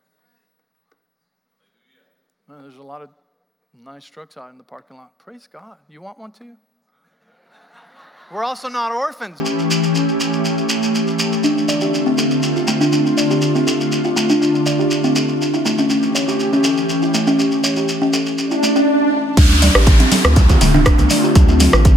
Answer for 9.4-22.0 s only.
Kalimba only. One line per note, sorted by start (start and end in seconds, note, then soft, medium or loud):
11.44 11.56 D4 medium
11.68 11.80 D5 medium
11.81 11.92 G4 medium
12.06 12.17 C4 medium
12.18 12.30 A4 medium
12.56 12.62 F4 medium
12.68 12.79 A3 medium
12.81 12.91 D4 medium
12.92 13.05 D4 medium
13.17 13.29 D5 medium
13.30 13.41 G4 medium
13.55 13.66 C4 medium
13.67 13.79 A4 medium
14.05 14.11 F4 medium
14.16 14.28 A3 medium
14.30 14.40 D4 medium
14.41 14.54 D4 medium
14.66 14.78 D5 medium
14.79 14.90 G4 medium
15.04 15.15 C4 medium
15.16 15.28 A4 medium
15.54 15.60 E4 medium
15.65 15.77 A3 medium
15.78 15.89 C#4 medium
15.90 16.02 C#4 medium
16.15 16.27 C#5 medium
16.28 16.38 G4 medium
16.53 16.64 C#4 medium
16.64 16.76 A4 medium
17.02 17.09 E4 medium
17.14 17.26 A3 medium
17.27 17.38 C#4 loud
17.39 17.51 C#4 medium
17.64 17.75 C#5 medium
17.77 17.87 G4 medium
18.02 18.13 C#4 loud
18.13 18.25 A4 medium
18.51 18.57 E4 medium
18.63 18.75 A3 medium
18.76 18.86 C#4 loud
19.37 19.50 D4 medium
19.62 19.74 D5 medium
19.75 19.86 G4 medium
20.00 20.11 C4 loud
20.11 20.23 A4 medium
20.49 20.56 F4 medium
20.61 20.73 A3 loud
20.74 20.85 D4 loud
21.11 21.22 D5 medium
21.24 21.34 G4 medium
21.49 21.60 C4 loud
21.60 21.72 A4 medium